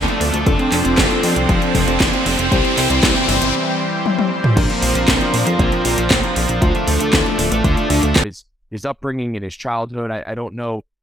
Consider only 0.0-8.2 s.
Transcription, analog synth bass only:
0.21 D2
0.34 D2
0.47 F1
0.72 F1
0.85 F1
0.98 F1
1.23 F2
1.36 C2
1.49 F1
1.75 F1
1.88 F1
2.00 F1
2.26 F1
2.39 F1
2.52 C2
2.77 C2
2.90 C2
3.03 C2
3.29 G1
3.42 G1
4.57 A#1
4.82 A#1
4.95 A#1
5.08 A#1
5.34 A#2
5.47 F2
5.59 A#1
5.85 A#1
5.98 A#1
6.11 A#1
6.36 A#1
6.49 A#1
6.62 D2
6.88 D2
7.00 D2
7.13 D2
7.39 D1
7.52 A1
7.64 D2
7.90 D2
8.03 D2
8.16 D2

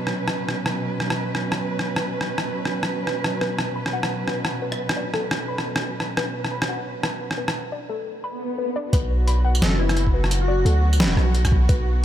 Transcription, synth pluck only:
3.41 B4
3.76 B5
3.93 F#5
4.27 B4
4.62 B4
4.97 D5
5.14 A4
5.48 B5
6.17 B4
6.51 B5
6.69 F#5
7.03 B4
7.38 B4
7.72 D5
7.89 A4
8.24 B5
8.58 B4
8.76 D5
8.93 B4
9.27 B5
9.45 F#5
9.79 B4
10.14 B4
10.48 D5
10.66 A4
11.00 B5
11.69 B4

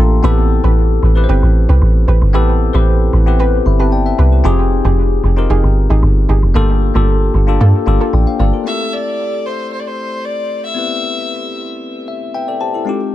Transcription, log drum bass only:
Already playing: A1
0.24 A1
0.64 A1
1.03 A1
1.29 G1
1.43 A1
1.69 C2
1.82 A1
2.08 A1
2.22 G1
2.34 A1
2.74 A1
3.13 A1
3.66 G1
4.19 C2
4.45 F1
4.85 F1
5.24 F1
5.50 F1
5.64 G1
5.90 G#1
6.03 G1
6.29 G1
6.43 F1
6.55 G1
6.95 G1
7.34 G1
7.61 G2
7.87 G1
8.13 A1
8.40 G1

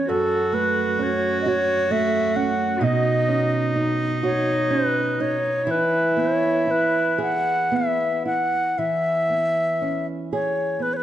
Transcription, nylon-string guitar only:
Already playing: E3 B3 C#4 G#4
0.09 F#2
0.52 A3
0.99 C#4
1.46 F#4
1.90 A3
2.36 C#4
2.81 B2
3.28 C#4
3.76 D#4
4.23 F#4
4.70 C#4
5.20 D#4
5.67 E3
6.17 B3
6.67 E4
7.18 G#4
7.71 B3
8.25 E4
8.79 E3
9.30 B3
9.81 C#4
10.33 G#4
10.79 B3

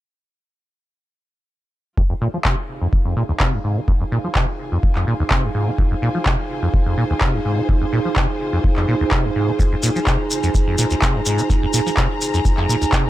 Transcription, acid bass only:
1.98 F2
2.10 F2
2.21 A#2
2.34 F3
2.45 C3
2.81 F2
3.05 F2
3.17 A#2
3.29 D#2
3.40 C3
3.53 G2
3.64 G#2
3.77 C3
3.88 F2
4.01 F2
4.12 A#2
4.24 F3
4.36 C3
4.72 F2
4.96 F2
5.07 A#2
5.20 D#2
5.31 C3
5.43 G2
5.55 G#2
5.67 C3
5.78 F2
5.91 F2
6.02 A#2
6.15 F3
6.26 C3
6.62 F2
6.86 F2
6.97 A#2
7.10 D#2
7.21 C3
7.34 G2
7.45 G#2
7.58 C3
7.69 F2
7.82 F2
7.93 A#2
8.05 F3
8.17 C3
8.53 F2
8.77 F2
8.88 A#2
9.01 D#2
9.12 C3
9.24 G2
9.36 G#2
9.48 C3
9.59 F2
9.72 F2
9.83 A#2
9.96 F3
10.07 C3
10.43 F2
10.67 F2
10.78 A#2
10.91 D#2
11.02 C3
11.15 G2
11.26 G#2
11.39 C3
11.50 F2
11.63 F2
11.74 A#2
11.86 F3
11.98 C3
12.34 F2
12.58 F2
12.69 A#2
12.82 D#2
12.93 C3
13.05 G2

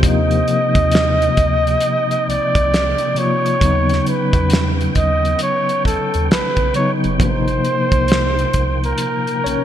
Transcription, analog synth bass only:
0.04 D#2
0.76 D#2
1.38 D2
2.28 C2
2.56 C2
3.62 D#2
4.34 E2
4.97 D#2
5.86 D#2
6.15 D#2
6.32 B1
6.58 B1
7.05 F#1
7.20 G#1
7.92 C2
8.55 C2
9.46 A#1

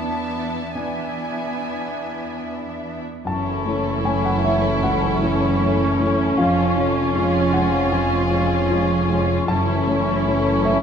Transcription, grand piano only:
Already playing: E2
0.75 B3 E4 D5
3.25 F#2 A5
3.65 A3 E4 C#5
4.04 A3 E4 C#5 G#5
4.25 F#5
4.43 A3 E4 C#5 E5
4.82 C#2 F#5
5.21 A3 E4 C#5
5.60 A3 E4 C#5
6.00 A3 E4 C#5
6.37 F2 F5
6.76 F3 F4 C#5
7.15 G#3 F4 C#5
7.53 F3 G#3 C#5 F#5
7.92 F2 G#5
8.31 G#3 F4 C#5
8.71 G#3 F4 C#5
9.09 G#3 F4 C#5
9.48 F#2 A5
9.87 A3 E4 C#5
10.26 A3 E4 C#5
10.65 A3 E4 C#5 E5

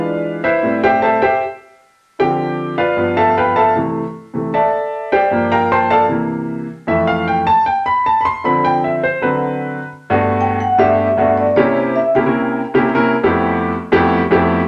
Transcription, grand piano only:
Already playing: E3 G#3 D4 F4 B4 D5 F5
0.44 E4 B4 C5 E5
0.63 A2 G3 C4
0.84 G4 C5 E5 G5
1.02 A4 C5 E5 A5
1.22 G4 C5 E5 G5
2.19 D3 F3 C4 G4 G5
2.78 F4 B4 D5 F5
2.97 G2 F3 B3
3.17 A4 E5 F5 A5
3.37 B4 F5 G5 B5
3.56 A4 E5 F5 A5
3.75 C3 E3 A3
4.34 C3 E3 A3
4.54 A4 D5 E5 A5
5.12 G4 C5 D5 G5
5.31 G2 F3 A#3
5.52 A#4 F5 G5 A#5
5.72 C5 G5 A5 C6
5.90 A4 D5 F5 A5
6.09 C3 E3 A#3
6.87 F2 E3 A3 E5
7.07 F5
7.28 G5
7.47 A5
7.66 G5
7.86 B5
8.06 A5
8.21 B5
8.25 C6
8.44 D3 F3 C4 B5
8.65 G5
8.84 E5
9.03 C5
9.22 D3 F#3 C4 B4
10.10 G2 A3 B3 D4 F#4
10.78 G2 A3 B3 D4 G4
11.17 G2 A3 B3 D4 F#4
11.56 C3 A#3 C#4 E4 G4
12.15 C3 A#3 C#4 E4 G4
12.25 C3 A#3 C#4 E4 A#4
12.74 C3 A#3 C#4 E4 G4
12.94 C3 A#3 C#4 E4 A#4
13.23 F2 A3 B3 C4 E4 G4
13.92 F2 A3 B3 C4 E4 G4
14.31 F2 A3 B3 C4 E4 G4

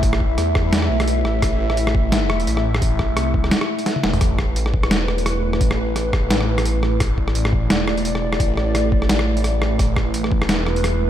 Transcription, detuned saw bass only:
Already playing: A1
0.38 E2
0.90 B1
1.25 A1
1.42 A1
2.47 A1
3.17 C2
4.04 E1
4.22 A1
4.91 E1
5.61 A1
6.31 A1
7.00 A1
7.70 E1
8.40 A1
9.09 A1
9.79 A1
10.49 E1

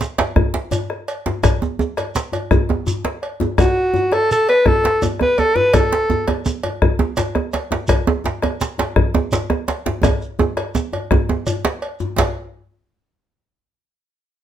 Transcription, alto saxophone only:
3.60 F#4
4.13 A4
4.32 A4
4.49 B4
4.67 A4
5.22 B4
5.39 A4
5.56 B4
5.74 A4

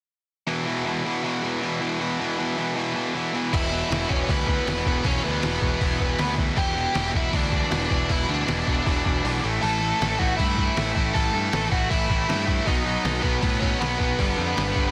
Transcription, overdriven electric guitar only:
0.47 E2 B2 E3
0.66 E2 B2 E3
0.86 E2 B2 E3
1.05 E2 B2 E3
1.24 E2 B2 E3
1.43 E2 B2 E3
1.61 E2 B2 E3
1.81 E2 B2 E3
2.00 E2 B2 E3
2.20 E2 B2 E3
2.38 E2 B2 E3
2.57 E2 B2 E3
2.76 E2 B2 E3
2.95 E2 B2 E3
3.15 E2 B2 E3
3.33 E2 B2 E3
3.52 E2 B2 E3
3.71 E2 B2 E3
3.89 E2 B2 E3
4.09 E2 B2 E3
4.28 E2 B2 E3
4.48 E2 B2 E3
4.67 E2 B2 E3
4.86 E2 B2 E3
5.05 E2 B2 E3
5.24 E2 B2 E3
5.43 E2 B2 E3
5.62 E2 B2 E3
5.81 E2 B2 E3
6.00 E2 B2 E3
6.18 E2 B2 E3
6.38 E2 B2 E3
6.56 E2 B2 E3
6.76 E2 B2 E3
6.95 E2 B2 E3
7.13 E2 B2 E3
7.32 E2 B2 E3
7.51 E2 B2 E3
7.70 E2 B2 E3
7.89 E2 B2 E3
8.08 E2 B2 E3
8.27 E2 B2 E3
8.47 E2 B2 E3
8.66 E2 B2 E3
8.85 E2 B2 E3
9.04 E2 B2 E3
9.24 E2 B2 E3
9.43 A2 E3 A3
9.62 A2 E3 A3
9.80 A2 E3 A3
10.00 A2 E3 A3
10.20 A2 E3 A3
10.38 A2 E3 A3
10.56 A2 E3 A3
10.75 A2 E3 A3
10.95 A2 E3 A3
11.15 A2 E3 A3
11.34 A2 E3 A3
11.53 A2 E3 A3
11.72 A2 E3 A3
11.90 A2 E3 A3
12.09 A2 E3 A3
12.28 A2 E3 A3
12.47 A2 E3 A3
12.66 B2 F#3 B3
12.84 B2 F#3 B3
13.04 B2 F#3 B3
13.22 B2 F#3 B3
13.42 B2 F#3 B3
13.61 B2 F#3 B3
13.80 B2 F#3 B3
13.99 B2 F#3 B3
14.19 G2 D3 G3
14.37 G2 D3 G3
14.56 G2 D3 G3
14.75 G2 D3 G3

